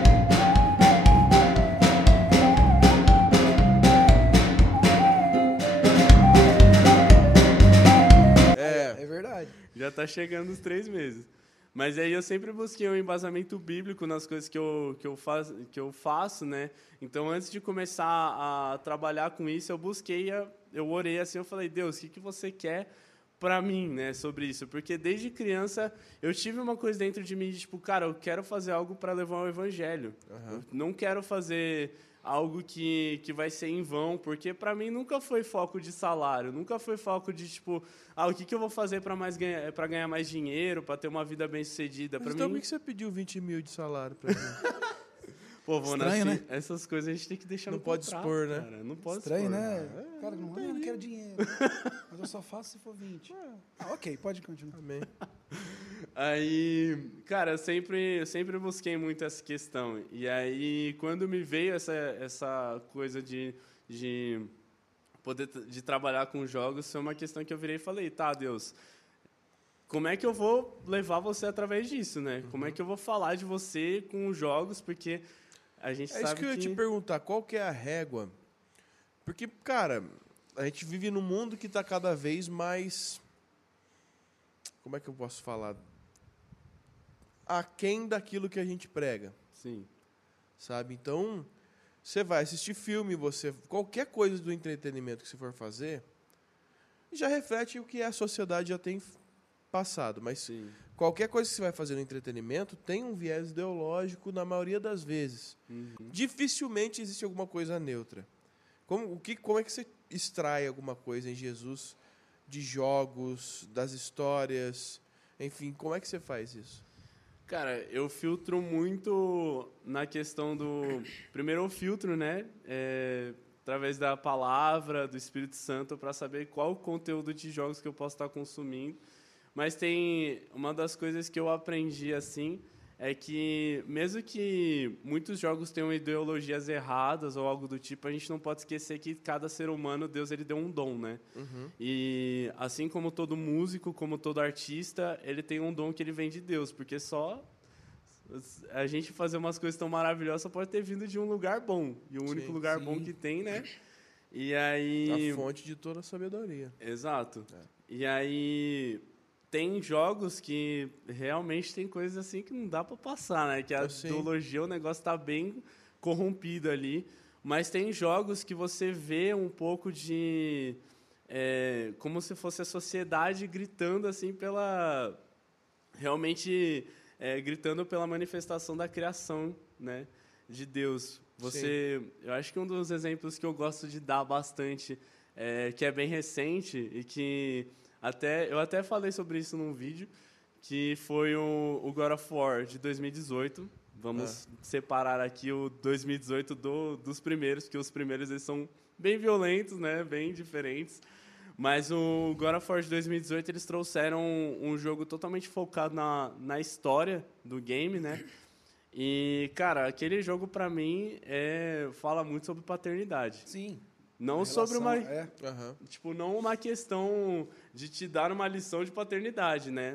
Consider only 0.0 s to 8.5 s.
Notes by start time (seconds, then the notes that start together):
0.00 F5
0.05 A#1, kick
0.26 C#4 F4 F5
0.30 A#4, snare
0.38 G5
0.53 F2 G#5, kick
0.79 C#4 F4 A#4 G5, snare
0.91 F5
1.04 C2 G#5, kick
1.30 C4 E4 G4 G5, snare
1.41 F5
1.55 E2 E5, kick
1.79 C4 E4 A#4 F5, snare
2.04 F2 E5, kick
2.29 C4 F4 G#4 F5, snare
2.42 G5
2.54 C2 G#5, kick
2.67 F5
2.81 C4 F4 G#4 G5, snare
2.91 A#5
3.05 F2 G5, kick
3.30 C4 F4 G#4 F5, snare
3.44 E5, snare
3.57 C2 F5, kick
3.82 C4 F4 G4 G5, snare
4.08 A#1 E5, kick
4.33 C#4 F4 A#4 F5, snare
4.59 F2, kick
4.73 G5 G#5
4.79 G#5, snare
4.83 C#4 F4 A#4 F5
5.00 G5
5.12 F5
5.33 C4 F4 G#4
5.59 D5, snare
5.83 C4 F4 G#4 D#5, snare
5.97 F5, snare
6.09 C2, kick
6.23 G5
6.33 C4 D#4 G4 F5, snare
6.48 D#5, snare
6.60 G2, kick
6.73 snare
6.83 C4 D#4 G4 G5, snare
6.97 F5
7.10 C2 D#5, kick
7.23 D5
7.35 C4 D#4 G4 D#5, snare
7.60 G2 D#5, kick, snare
7.72 snare
7.85 C4 D#4 F4 G5, snare
7.99 F5
8.10 C2, kick
8.23 D#5
8.36 C4 D#4 F4, snare
8.48 F5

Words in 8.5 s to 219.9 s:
É. É verdade. Já tá chegando os três meses. Mas aí eu sempre busquei um embasamento bíblico nas coisas que eu, que eu, faz, que eu faço, né? Então, antes de começar a trabalhar com isso, eu busquei, eu orei assim, eu falei, Deus, o que, que você quer para mim, né, sobre isso? Porque desde criança eu tive uma coisa dentro de mim, de, tipo, cara, eu quero fazer algo para levar o evangelho. Eu não quero fazer algo que, que vai ser em vão, porque para mim nunca foi foco de salário, nunca foi foco de tipo, ah, o que, que eu vou fazer para mais ganhar, para ganhar mais dinheiro, para ter uma vida bem sucedida. Mas Para então por mim, que você pediu 20 mil de salário pra mim? pô, Vona, Estranho, assim, né? essas coisas a gente tem que deixar Não no pode contrato, expor, né? Cara. Não pode Estranho, expor. né? Cara, não, ah, eu não quero dinheiro. Mas eu só faço se for 20. Ah, ok, pode continuar. Amém. Aí, cara, eu sempre, eu sempre busquei muito essa questão. E aí, quando me veio essa, essa coisa de, de poder de trabalhar com jogos, foi uma questão que eu virei e falei, tá, Deus, como é que eu vou levar você através disso, né? Como é que eu vou falar de você com os jogos, porque a gente É isso sabe que eu ia te perguntar, qual que é a régua? Porque, cara, a gente vive num mundo que está cada vez mais. Como é que eu posso falar? Aquém daquilo que a gente prega, Sim, sabe? Então, você vai assistir filme, você. Qualquer coisa do entretenimento que você for fazer, já reflete o que a sociedade já tem passado. Mas sim. qualquer coisa que você vai fazer no entretenimento tem um viés ideológico na maioria das vezes. Uhum. Dificilmente existe alguma coisa neutra. Como, o que, como é que você extrai alguma coisa em Jesus de jogos, das histórias, enfim, como é que você faz isso? Cara, eu filtro muito na questão do. Primeiro, eu filtro, né? É, através da palavra, do Espírito Santo, para saber qual o conteúdo de jogos que eu posso estar consumindo. Mas tem. Uma das coisas que eu aprendi assim é que, mesmo que muitos jogos tenham ideologias erradas ou algo do tipo, a gente não pode esquecer que cada ser humano, Deus, ele deu um dom, né? E assim como todo músico, como todo artista, ele tem um dom que ele vem de Deus, porque só a gente fazer umas coisas tão maravilhosas só pode ter vindo de um lugar bom. E o único Sim, lugar sim. bom que tem, né? E aí. A fonte de toda a sabedoria. Exato. E aí tem jogos que realmente tem coisas assim que não dá pra passar, né? Que a sim. ideologia, o negócio tá bem corrompido ali. Mas tem jogos que você vê um pouco de. é, como se fosse a sociedade gritando assim pela. Realmente é, gritando pela manifestação da criação, né? De Deus. Você. Eu acho que um dos exemplos que eu gosto de dar bastante, é, que é bem recente e que até eu até falei sobre isso num vídeo, que foi o, o God of War de 2018. Vamos separar aqui o 2018 do, dos primeiros, porque os primeiros eles são bem violentos, né? Bem diferentes. Mas o God of War de 2018 eles trouxeram um, um jogo totalmente focado na, na história do game, né? E, cara, aquele jogo pra mim é, fala muito sobre paternidade. Sim. Não A sobre uma. relação- É. Tipo, não uma questão de te dar uma lição de paternidade, né?